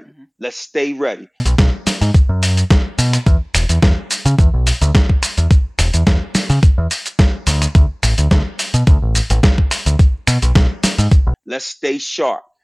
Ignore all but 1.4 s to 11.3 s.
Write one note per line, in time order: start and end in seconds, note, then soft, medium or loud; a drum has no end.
1.45 1.53 B1 medium
1.45 closed hi-hat medium
1.45 shaker soft
1.58 1.68 B1 loud
1.58 kick loud
1.58 snare loud
1.58 closed hi-hat soft
1.58 shaker soft
1.87 muted picked electric bass stroke soft
1.87 snare medium
1.87 open hi-hat loud
1.87 shaker medium
2.01 2.10 G#2 medium
2.01 open hi-hat medium
2.01 shaker soft
2.14 kick loud
2.14 closed hi-hat medium
2.14 shaker soft
2.29 2.63 F#2 medium
2.43 open hi-hat loud
2.43 shaker medium
2.57 closed hi-hat medium
2.57 shaker soft
2.71 kick loud
2.71 snare loud
2.71 closed hi-hat soft
2.71 shaker soft
2.99 3.17 B2 medium
2.99 open hi-hat loud
2.99 shaker medium
3.13 finger snap medium
3.13 closed hi-hat medium
3.13 shaker soft
3.26 3.36 E2 loud
3.26 kick loud
3.26 closed hi-hat soft
3.26 shaker soft
3.54 3.64 E1 medium
3.54 finger snap medium
3.54 open hi-hat loud
3.54 shaker medium
3.69 3.78 E2 medium
3.69 closed hi-hat medium
3.69 shaker soft
3.83 3.92 E2 loud
3.83 kick loud
3.83 snare loud
3.83 closed hi-hat medium
3.83 shaker soft
4.11 open hi-hat loud
4.11 shaker medium
4.26 4.34 C#3 medium
4.26 closed hi-hat medium
4.26 shaker soft
4.39 4.48 E2 loud
4.39 kick loud
4.39 closed hi-hat soft
4.39 shaker soft
4.54 4.70 B1 medium
4.67 open hi-hat loud
4.67 shaker medium
4.82 4.90 D2 loud
4.82 closed hi-hat medium
4.82 shaker soft
4.95 kick loud
4.95 snare loud
4.95 closed hi-hat soft
4.95 shaker soft
5.10 kick medium
5.23 finger snap medium
5.23 open hi-hat loud
5.23 shaker medium
5.38 5.46 E2 medium
5.38 closed hi-hat medium
5.38 shaker soft
5.51 kick loud
5.51 closed hi-hat soft
5.51 shaker soft
5.79 5.88 E1 medium
5.79 finger snap medium
5.79 open hi-hat loud
5.79 shaker medium
5.94 6.02 E2 medium
5.94 closed hi-hat medium
5.94 shaker soft
6.07 kick loud
6.07 snare loud
6.07 closed hi-hat medium
6.07 shaker soft
6.35 muted picked electric bass stroke soft
6.35 snare medium
6.35 open hi-hat loud
6.35 shaker medium
6.50 6.58 C#3 loud
6.50 open hi-hat medium
6.50 shaker soft
6.63 kick loud
6.63 closed hi-hat medium
6.63 shaker soft
6.78 6.86 E2 medium
6.91 open hi-hat loud
6.91 shaker medium
7.06 closed hi-hat medium
7.06 shaker soft
7.19 kick loud
7.19 snare loud
7.19 closed hi-hat soft
7.19 shaker soft
7.47 7.65 D2 loud
7.47 open hi-hat loud
7.47 shaker medium
7.62 finger snap medium
7.62 closed hi-hat medium
7.62 shaker soft
7.75 7.84 D2 loud
7.75 kick loud
7.75 closed hi-hat medium
7.75 shaker soft
8.03 8.12 A1 medium
8.03 finger snap medium
8.03 open hi-hat loud
8.03 shaker medium
8.18 8.26 D2 medium
8.18 closed hi-hat medium
8.18 shaker soft
8.31 8.41 D2 loud
8.31 kick loud
8.31 snare loud
8.31 closed hi-hat medium
8.31 shaker soft
8.59 open hi-hat loud
8.59 shaker medium
8.74 8.82 B2 medium
8.74 closed hi-hat medium
8.74 shaker soft
8.87 8.97 D2 loud
8.87 kick loud
8.87 closed hi-hat medium
8.87 shaker soft
9.02 9.19 A1 medium
9.15 open hi-hat medium
9.15 shaker medium
9.30 9.38 A1 loud
9.30 closed hi-hat medium
9.30 shaker soft
9.43 kick loud
9.43 snare loud
9.43 closed hi-hat medium
9.43 shaker soft
9.58 kick medium
9.71 finger snap medium
9.71 open hi-hat loud
9.71 shaker medium
9.86 9.94 D2 medium
9.86 closed hi-hat medium
9.86 shaker soft
9.99 kick loud
9.99 closed hi-hat medium
9.99 shaker soft
10.27 10.37 B2 medium
10.27 finger snap medium
10.27 open hi-hat loud
10.27 shaker medium
10.42 10.51 B1 medium
10.42 closed hi-hat medium
10.42 shaker soft
10.55 10.65 B1 loud
10.55 kick loud
10.55 snare loud
10.55 closed hi-hat medium
10.55 shaker soft
10.83 muted picked electric bass stroke soft
10.83 snare medium
10.83 open hi-hat loud
10.83 shaker medium
10.98 11.07 G#2 medium
10.98 open hi-hat medium
10.98 shaker soft
11.11 kick loud
11.11 closed hi-hat medium
11.11 shaker soft
11.27 11.34 B1 medium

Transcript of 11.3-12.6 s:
Let's stay sharp.